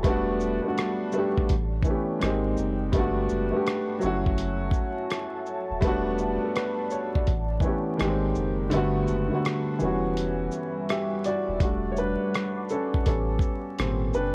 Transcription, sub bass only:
0.05 E1
1.50 A1
2.23 G#1
2.59 F#1
2.94 G1
3.31 F#1
4.03 F#1
5.71 D#1
5.83 E1
7.28 A1
8.01 G#1
8.36 F#1
8.73 G1
9.09 F#1
9.81 E1
11.49 D#1
11.61 E1
13.07 A1
13.79 G#1
14.15 F#1

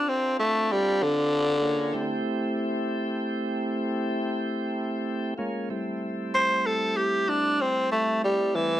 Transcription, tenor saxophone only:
Already playing: D4
0.09 C4
0.39 A3
0.72 G3
1.03 D3
6.35 C5
6.66 A4
6.97 G4
7.29 D4
7.61 C4
7.92 A3
8.24 G3
8.55 E3

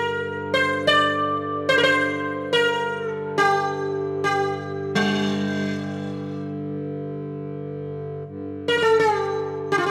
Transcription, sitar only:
Already playing: A#4
0.54 C5
0.87 D5
1.69 C5
1.78 A#4
1.83 C5
2.53 A#4
3.04 A4
3.38 G4
4.24 G4
4.95 G3
8.68 A#4
8.77 A#4
8.82 A4
9.00 G4
9.72 G4
9.78 F4
9.86 G4

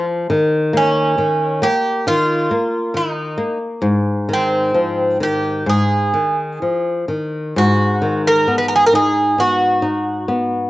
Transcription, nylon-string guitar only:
Already playing: F3
0.30 D#3
0.73 A#3
1.18 D#3
1.62 A#3
2.07 D#3
2.51 A#3
2.94 D#3
3.38 A#3
3.82 G#2
4.29 D#3
4.75 F3
5.20 D#3
5.66 G#2
6.14 D#3
6.62 F3
7.08 D#3
7.56 G#2
8.02 D#3
8.48 B3
8.93 D#4
9.38 B3
9.82 D#4
10.28 B3

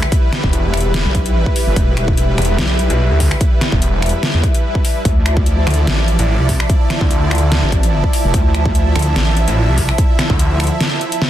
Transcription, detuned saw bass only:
0.44 E1
0.85 E1
2.38 E1
2.90 B1
3.11 D2
3.72 E1
5.67 D2
6.19 A1
6.39 C2
7.01 D2
7.42 D2
8.96 D2
9.48 A1
9.68 C2
10.30 D2

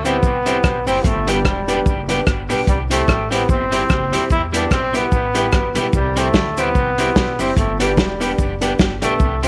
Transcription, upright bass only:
Already playing: D2
0.23 C2
0.64 B1
0.87 F#1
1.04 G1
1.45 E1
1.86 F#1
2.26 G1
2.50 B1
2.67 C2
3.08 A1
3.49 G1
3.90 F#1
4.12 D#2
4.30 E2
4.71 B1
5.12 A1
5.53 G1
5.76 B1
5.93 C2
6.75 C2
7.16 B1
7.39 F#1
7.57 G1
7.97 E1
8.38 F#1
8.79 G1
9.02 B1
9.20 C2

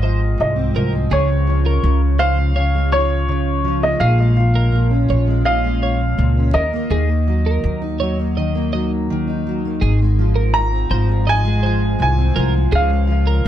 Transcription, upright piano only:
Already playing: D#5
0.41 D#5
1.13 C#5
2.19 F5
2.92 C#5
3.83 D#5
4.00 F5
5.45 F5
6.54 D#5
10.54 A#5
11.29 G#5
12.02 G#5
12.75 F5

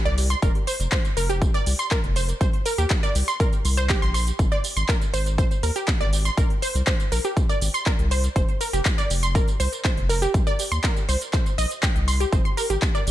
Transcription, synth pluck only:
0.05 D5
0.30 C6
0.42 A#4
0.67 C5
0.92 C5
1.17 A#4
1.29 G4
1.54 D5
1.79 C6
1.91 A#4
2.16 C5
2.41 C5
2.66 A#4
2.78 G4
3.03 D5
3.28 C6
3.40 A#4
3.77 C5
3.90 G4
4.02 C6
4.14 C6
4.52 D5
4.77 C6
4.89 A#4
5.14 C5
5.38 C5
5.63 A#4
5.76 G4
6.01 D5
6.25 C6
6.38 A#4
6.62 C5
6.87 C5
7.12 A#4
7.25 G4
7.49 D5
7.74 C6
7.86 A#4
8.11 C5
8.36 C5
8.61 A#4
8.73 G4
8.98 D5
9.23 C6
9.35 A#4
9.60 C5
9.85 C5
10.09 A#4
10.22 G4
10.47 D5
10.72 C6
10.84 A#4
11.09 C5
11.33 C5
11.58 D#5
11.83 G5
12.08 C6
12.20 G4
12.33 C5
12.45 C6
12.57 A#4
12.70 G4
12.95 D5

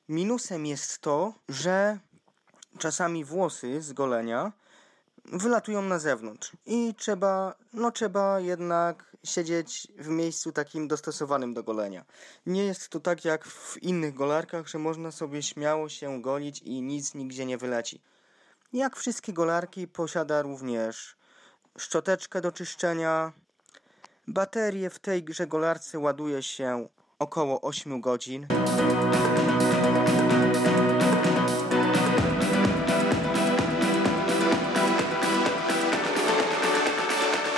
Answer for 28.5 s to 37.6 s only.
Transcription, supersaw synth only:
Already playing: F#3 B3 D#4 B4 D#5
28.78 F#3 B3 D#4 B4 D#5
29.13 F#3 B3 D#4 B4 D#5
29.60 F#3 B3 D#4 B4 D#5
29.95 F#3 B3 D#4 B4 D#5
30.31 F#3 B3 D#4 B4 D#5
30.66 F#3 B3 D#4 B4 D#5
31.01 F#3 B3 D#4 B4 D#5
31.71 F#3 B3 D#4 B4 A5
31.95 F#3 B3 D#4 B4 D#5
32.18 G3 B3 E4 B4 E5
32.53 G3 B3 E4 B4 D5
32.88 G3 B3 E4 B4 E5
33.35 G3 B3 E4 B4 E5
33.70 G3 B3 E4 B4 E5
34.06 G3 B3 E4 B4 E5
34.41 G3 B3 E4 B4 D5
34.76 G3 B3 E4 B4 E5
35.23 G3 B3 E4 B4 E5
35.58 G3 B3 E4 B4 E5
35.93 F#3 A3 D4 A4 D5
36.28 F#3 A3 D4 A4 C5
36.63 F#3 A3 D4 A4 D5
37.10 F#3 A3 D4 A4 D5
37.45 F#3 A3 D4 A4 D5

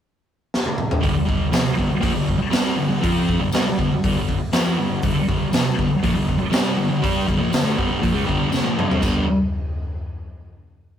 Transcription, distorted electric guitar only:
1.00 G2 D3
1.14 muted distorted electric guitar stroke
1.25 G2 D3
1.52 F2 C3
1.64 muted distorted electric guitar stroke
1.77 G2 D3
1.90 muted distorted electric guitar stroke
2.00 A#2 F3
2.13 G2 D3
2.38 muted distorted electric guitar stroke
2.50 C3 G3 C4
2.76 G2 D3
2.88 G2 D3
3.01 F3 C4 F4
3.39 G2 D3
3.53 C3 G3
3.65 muted distorted electric guitar stroke
3.77 G2 D3
3.92 muted distorted electric guitar stroke
4.04 G2 D3
4.17 G2 D3
4.52 F3 C4 F4
4.78 G2 D3
5.03 G2 D3
5.15 muted distorted electric guitar stroke
5.28 G2 D3
5.52 F2 C3
5.64 muted distorted electric guitar stroke
5.78 G2 D3
5.89 muted distorted electric guitar stroke
6.03 A#2 F3
6.15 G2 D3
6.38 muted distorted electric guitar stroke
6.51 C3 G3 C4
6.77 G2 D3
6.89 G2 D3
7.01 G3 D4 G4
7.27 G2 D3
7.38 A#2 F3
7.50 G2 D3
7.63 D3 A3
7.77 G2 D3 G3
8.01 A#2 F3
8.13 C#3 G#3
8.25 G2 D3 G3
8.50 C#3 G#3
8.64 A#2 F3
8.77 G2 D3
8.88 C3 G3
9.02 G2 D3 G3

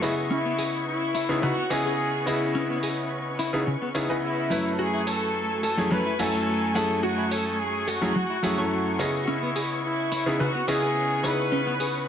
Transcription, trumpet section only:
0.32 E4
0.87 E4
1.43 F#4
1.71 G#4
2.27 E4
4.23 E4
4.73 A4
4.79 G#4
5.07 A4
5.63 A4
5.91 B4
6.19 A4
6.75 A4
7.03 F#4
7.31 A4
7.59 G#4
7.87 F#4
9.21 F#4
9.28 E4
9.84 E4
10.40 F#4
10.68 G#4
11.24 B4

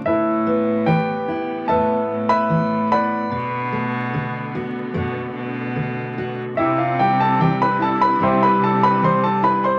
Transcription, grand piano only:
0.06 E4 A4 B4 E5
0.86 G4 B4 G5
1.68 A4 E5 A5
2.29 B4 E5 B5
2.92 B4 D5 F#5 B5
6.57 E4 G4 E5
6.78 F4 F5
6.99 G4 G5
7.20 A4 A5
7.41 G4 G5
7.62 B4 B5
7.82 A4 A5
8.01 B4 B5
8.23 C5 E5 G5 C6
8.43 B4 B5
8.64 A4 A5
8.83 B4 B5
9.04 C5 C6
9.24 A4 A5
9.44 B4 B5
9.64 C5 C6

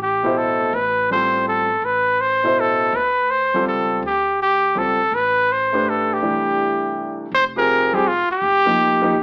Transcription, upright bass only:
Already playing: A1
0.61 A#1
0.73 A1
1.82 A1
2.92 D2
3.66 C#2
4.03 D2
4.76 C#2
5.11 A1
7.32 F1
8.30 muted upright bass stroke
8.42 F1

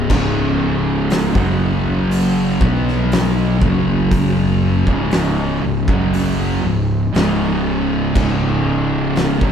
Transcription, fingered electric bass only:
0.10 C#1
1.35 F#1
2.62 B1
3.61 F#1
4.87 C#1
5.63 C#1
5.88 F#1
6.64 C#1
7.15 C#1
8.16 C#1
9.42 F#1

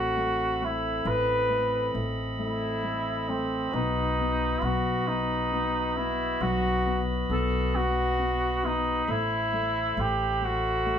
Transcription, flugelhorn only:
Already playing: F#4
0.64 E4
1.08 B4
2.40 E4
3.29 C4
3.74 D#4
4.63 F#4
5.07 D#4
5.96 E4
6.42 F#4
7.32 A4
7.75 F#4
8.66 D#4
9.11 E4
10.00 G4
10.45 F#4

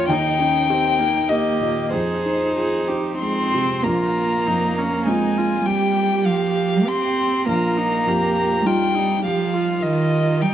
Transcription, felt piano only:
Already playing: A#1 F2 A#3 C#4 F4 C#5 F5 G5
0.09 D#2 G5
0.39 D#4
0.69 G4
1.00 D#4
1.30 A#3 D#5
1.61 A#2
1.92 F2 C5
2.26 D#4
2.57 F4
2.89 D#4
3.22 G#3
3.54 C3
3.85 A#1
4.48 F2
5.08 A#3 C4 F4
7.48 A#1
8.07 F2
8.65 G3 D#4 F4

